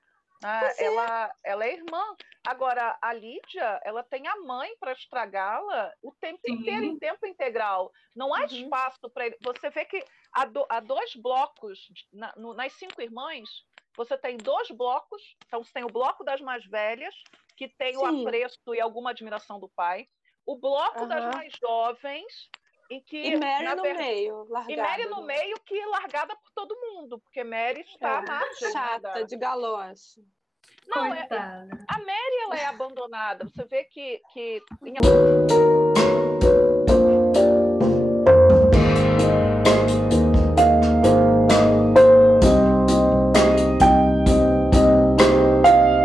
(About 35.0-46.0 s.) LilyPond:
<<
  \new Staff \with { instrumentName = "Grand piano" } { \time 4/4 \key aes \lydian \tempo 4 = 65 b'8 bes'4 b'8 c''8 d''4 c''8~ | c''4 ees''4 f''4 ees''8 c''8~ | c''4 ees''8 g''4 r4 f''8 | }
  \new Staff \with { instrumentName = "Felt piano" } { \time 4/4 \key aes \lydian <b dis' fis' cis''>8 <b dis' fis' bes'>8 <b dis' fis' cis''>8 <b dis' fis' cis''>8 <bes d' f' c''>8 <bes d' f' g'>8 <bes d' f' c''>8 <bes d' f' c''>8 | <bes ees' aes' c''>8 <bes ees' aes' ees''>8 <bes ees' aes' c''>8 <bes ees' aes' c''>8 <bes ees' aes' ees''>8 <bes ees' aes' c''>8 <bes ees' aes' ees''>8 <bes ees' aes' c''>8 | <c' ees' g' ees''>8 <c' ees' g' ees''>8 <c' ees' g' ees''>8 <c' ees' g' ees''>8 <c' ees' g' ees''>8 <c' ees' g' ees''>8 <c' ees' g' c''>8 <c' ees' g' ees''>8 | }
  \new Staff \with { instrumentName = "Felt piano" } { \clef bass \time 4/4 \key aes \lydian <dis, dis>2 <bes,, f,>2 | <aes, ees>4. r2 r8 | <c g>4. r2 r8 | }
  \new Staff \with { instrumentName = "Fretless electric bass" } { \clef bass \time 4/4 \key aes \lydian r1 | aes,,8. aes,,8. ees,4 aes,,4. | c,8. c,8. c,4 c,4. | }
  \new DrumStaff \with { instrumentName = "Drums" } \drummode { \time 4/4 <hh bd>8 hh8 <hh ss>8 <hh bd>8 <hh bd>8 hh8 tommh8 toml16 tomfh16 | <cymc bd>16 hh16 hh8 <hh ss>16 hh16 hh16 bd16 hh16 ss16 hh8 <hh ss>8 hh8 | <hh bd>8 hh8 <hh ss>16 hh16 <hh bd>8 <hh bd>8 <hh bd>8 <hh ss>8 hh8 | }
>>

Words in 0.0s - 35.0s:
Ah, ela, é. ela é irmã. Agora, a Lídia, ela tem a mãe para estragá-la o tempo Sim. inteiro, em tempo integral. Não há uhum. espaço para ele. Você vê que há, do, há dois blocos, na, no, nas cinco irmãs, você tem dois blocos. Então, você tem o bloco das mais velhas, que tem Sim. o apreço e alguma admiração do pai. O bloco uhum. das mais jovens, em que, e Mary no meio, largada. E Mary no meio, que largada por todo mundo, porque Mary está é, margem, chata, de galoche. Não, é, a Mary ela é abandonada. Você vê que, que em uhum.